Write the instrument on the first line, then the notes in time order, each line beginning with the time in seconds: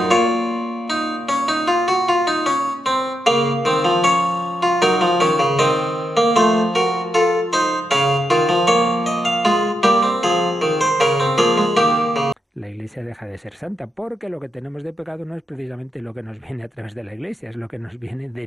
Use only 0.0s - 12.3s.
harpsichord
0.11 A#2 F4 C#5
0.90 D#4
1.29 C#4
1.48 D#4
1.68 F4
1.88 F#4
2.09 F4
2.27 D#4
2.46 C#4
2.86 C4
3.26 C#3 A#3 F5
3.65 D#3 C4
3.85 F3
4.04 C#4 C#5
4.63 F4
4.82 F#3 D#4 A#4
5.01 F3
5.20 D#3 C#4
5.39 C#3
5.59 D#3 C4 D#5
6.17 A#3
6.36 F3 A3 C5
6.75 F#4 A#4
7.14 F4 A4
7.53 D#4 C5
7.91 C#3 C#4 F5
8.30 D#3 F4
8.49 F3
8.67 A#3 C#5
9.06 D#5
9.25 F5
9.45 G#3 F4
9.83 G3 A#3 G4
10.03 C4
10.23 F3 G#4
10.61 D#3
10.81 C5
11.00 C#3 C#4 A#4
11.20 C4
11.38 F3 A#3 G#4
11.58 G#3
11.77 D#3 A#3 G4
12.16 C#3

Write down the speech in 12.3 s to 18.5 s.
la Iglesia deja de ser santa, porque lo que tenemos de pecado no es precisamente lo que nos viene a través de la Iglesia, es lo que nos viene de